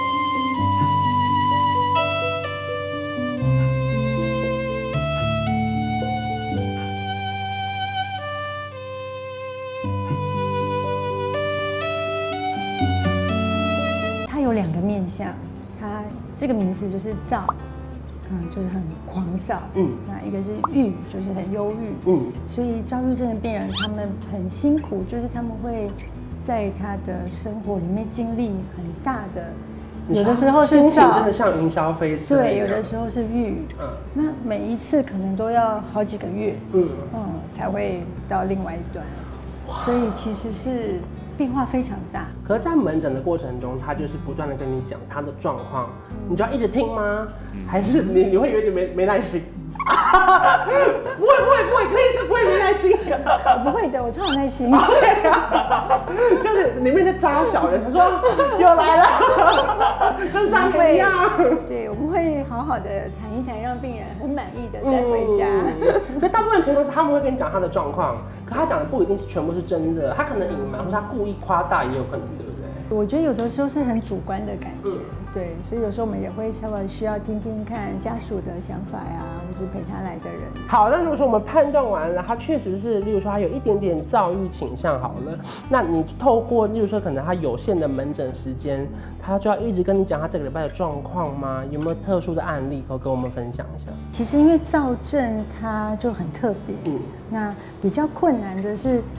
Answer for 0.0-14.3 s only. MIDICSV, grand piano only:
0, 0, Header, 1, 2, 480
1, 0, Start_track
1, 0, Key_signature, 1, "major"
1, 0, Tempo, 923077
1, 298, Time_signature, 6, 3, 24, 8
1, 1265, Tempo, 988468
1, 2225, Tempo, 1047120
1, 2705, Tempo, 1092896
1, 4625, Tempo, 985222
1, 6784, End_track
2, 0, Start_track
2, 0, Title_t, "Grand piano"
2, 0, Program_c, 0, 0
2, 0, Control_c, 0, 64, 127
2, 0, Note_on_c, 0, 42, 44
2, 0, Note_on_c, 0, 54, 32
2, 0, Note_on_c, 0, 60, 31
2, 0, Note_on_c, 0, 62, 34
2, 0, Note_on_c, 0, 72, 39
2, 0, Note_on_c, 0, 74, 33
2, 68, Note_off_c, 0, 62, 0
2, 68, Note_on_c, 0, 62, 33
2, 135, Note_off_c, 0, 72, 0
2, 182, Note_off_c, 0, 60, 0
2, 182, Note_on_c, 0, 60, 35
2, 253, Note_off_c, 0, 62, 0
2, 280, Note_off_c, 0, 42, 0
2, 299, Note_off_c, 0, 60, 0
2, 303, Note_on_c, 0, 43, 48
2, 307, Control_c, 0, 64, 0
2, 310, Note_off_c, 0, 54, 0
2, 310, Note_off_c, 0, 74, 0
2, 387, Control_c, 0, 64, 127
2, 420, Note_on_c, 0, 50, 31
2, 544, Note_on_c, 0, 59, 33
2, 612, Note_off_c, 0, 50, 0
2, 664, Note_on_c, 0, 62, 34
2, 735, Note_off_c, 0, 59, 0
2, 787, Note_on_c, 0, 74, 33
2, 856, Note_off_c, 0, 62, 0
2, 909, Note_on_c, 0, 71, 37
2, 978, Note_off_c, 0, 74, 0
2, 1031, Note_on_c, 0, 74, 37
2, 1099, Note_off_c, 0, 71, 0
2, 1153, Note_on_c, 0, 71, 37
2, 1221, Note_off_c, 0, 74, 0
2, 1274, Note_on_c, 0, 74, 37
2, 1339, Note_off_c, 0, 71, 0
2, 1387, Note_on_c, 0, 71, 36
2, 1455, Note_off_c, 0, 74, 0
2, 1506, Note_on_c, 0, 62, 33
2, 1572, Note_off_c, 0, 71, 0
2, 1621, Note_on_c, 0, 59, 36
2, 1693, Note_off_c, 0, 62, 0
2, 1719, Note_off_c, 0, 43, 0
2, 1739, Note_off_c, 0, 59, 0
2, 1741, Note_on_c, 0, 36, 43
2, 1746, Control_c, 0, 64, 0
2, 1812, Control_c, 0, 64, 127
2, 1864, Note_on_c, 0, 48, 30
2, 1988, Note_on_c, 0, 57, 33
2, 2056, Note_off_c, 0, 48, 0
2, 2109, Note_on_c, 0, 64, 31
2, 2180, Note_off_c, 0, 57, 0
2, 2236, Note_on_c, 0, 72, 34
2, 2299, Note_off_c, 0, 64, 0
2, 2353, Note_on_c, 0, 69, 30
2, 2419, Note_off_c, 0, 72, 0
2, 2445, Note_off_c, 0, 36, 0
2, 2467, Note_off_c, 0, 69, 0
2, 2467, Note_on_c, 0, 38, 38
2, 2471, Control_c, 0, 64, 0
2, 2557, Control_c, 0, 64, 127
2, 2588, Note_on_c, 0, 45, 30
2, 2710, Note_on_c, 0, 57, 26
2, 2780, Note_off_c, 0, 45, 0
2, 2831, Note_on_c, 0, 62, 28
2, 2901, Note_off_c, 0, 57, 0
2, 2952, Note_on_c, 0, 72, 31
2, 3023, Note_off_c, 0, 62, 0
2, 3074, Note_on_c, 0, 69, 31
2, 3144, Note_off_c, 0, 72, 0
2, 3169, Note_on_c, 0, 43, 32
2, 3175, Note_off_c, 0, 38, 0
2, 3176, Note_on_c, 0, 55, 27
2, 3181, Note_on_c, 0, 62, 28
2, 3187, Note_on_c, 0, 71, 25
2, 3193, Note_off_c, 0, 69, 0
2, 3199, Control_c, 0, 64, 0
2, 3268, Control_c, 0, 64, 127
2, 4599, Note_off_c, 0, 43, 0
2, 4603, Note_off_c, 0, 55, 0
2, 4605, Note_off_c, 0, 62, 0
2, 4608, Note_off_c, 0, 71, 0
2, 4629, Note_on_c, 0, 43, 37
2, 4637, Control_c, 0, 64, 0
2, 4723, Control_c, 0, 64, 127
2, 4758, Note_on_c, 0, 50, 32
2, 4874, Note_on_c, 0, 55, 30
2, 4950, Note_off_c, 0, 50, 0
2, 5003, Note_on_c, 0, 62, 36
2, 5068, Note_off_c, 0, 55, 0
2, 5118, Note_on_c, 0, 74, 35
2, 5193, Note_off_c, 0, 62, 0
2, 5244, Note_on_c, 0, 67, 34
2, 5310, Note_off_c, 0, 74, 0
2, 5363, Note_on_c, 0, 74, 36
2, 5432, Note_off_c, 0, 67, 0
2, 5481, Note_on_c, 0, 67, 38
2, 5551, Note_off_c, 0, 74, 0
2, 5598, Note_on_c, 0, 74, 34
2, 5669, Note_off_c, 0, 67, 0
2, 5719, Note_on_c, 0, 67, 35
2, 5786, Note_off_c, 0, 74, 0
2, 5834, Note_on_c, 0, 62, 34
2, 5907, Note_off_c, 0, 67, 0
2, 5957, Note_on_c, 0, 55, 36
2, 6024, Note_off_c, 0, 62, 0
2, 6052, Note_off_c, 0, 43, 0
2, 6074, Note_off_c, 0, 55, 0
2, 6076, Note_on_c, 0, 42, 45
2, 6079, Control_c, 0, 64, 0
2, 6170, Control_c, 0, 64, 127
2, 6196, Note_on_c, 0, 54, 32
2, 6315, Note_on_c, 0, 57, 39
2, 6384, Note_off_c, 0, 54, 0
2, 6433, Note_on_c, 0, 62, 37
2, 6503, Note_off_c, 0, 57, 0
2, 6552, Note_on_c, 0, 74, 38
2, 6622, Note_off_c, 0, 62, 0
2, 6670, Note_on_c, 0, 69, 39
2, 6741, Note_off_c, 0, 74, 0
2, 6784, Note_off_c, 0, 42, 0
2, 6784, Note_off_c, 0, 69, 0
2, 6784, End_track
0, 0, End_of_file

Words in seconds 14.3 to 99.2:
他有两个面相，他这个名字就是躁，嗯，就是很狂躁，嗯，那一个是郁，就是很忧郁，嗯，所以躁郁症的病人他们很辛苦，就是他们会。在他的生活里面经历很大的，有的时候是心情真的像云霄飞车，对，有的时候是郁，嗯，那每一次可能都要好几个月，嗯。嗯，才会到另外一端，所以其实是变化非常大。可是，在门诊的过程中，他就是不断的跟你讲他的状况，你就要一直听吗？还是你你会有点没没耐心？不会不会不会，可以是不会没耐心。不会的，我超有耐心。就是里面的渣小人，他说又来了， 跟上回一样。对，我们会好好的谈一谈，让病人很满意的再回家。可大部分情况是他们会跟你讲他的状况，可他讲的不一定是全部是真的，他可能隐瞒或是他故意夸大也有可能，对不对？我觉得有的时候是很主观的感觉。对，所以有时候我们也会稍微需要听听看家属的想法呀，或是陪他来的人。好，那如果说我们判断完了，他确实是，例如说他有一点点躁郁倾向，好了，那你透过，例如说可能他有限的门诊时间，他就要一直跟你讲他这个礼拜的状况吗？有没有特殊的案例可以跟我们分享一下？其实因为躁症它就很特别，嗯，那比较困难的是，